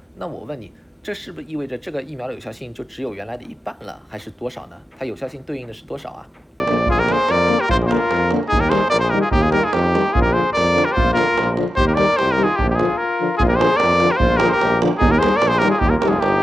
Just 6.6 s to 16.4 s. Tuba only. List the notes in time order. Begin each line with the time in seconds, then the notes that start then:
6.67 A#1
6.89 A#1
7.29 F2
7.71 A#1
8.12 F2
8.53 D#2
8.93 A#1
9.33 D#2
9.74 F2
10.17 A#1
10.57 F2
10.98 A#1
11.39 A#1
11.79 D#2
12.21 C2
12.62 A#1
13.42 A#1
13.84 F2
14.21 A#1
14.63 A#1
15.02 D#2
15.42 A#1
15.83 D#2
16.03 F1
16.23 G1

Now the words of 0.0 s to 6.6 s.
那我问你，这是不是意味着这个疫苗的有效性就只有原来的一半了，还是多少呢？它有效性对应的是多少啊？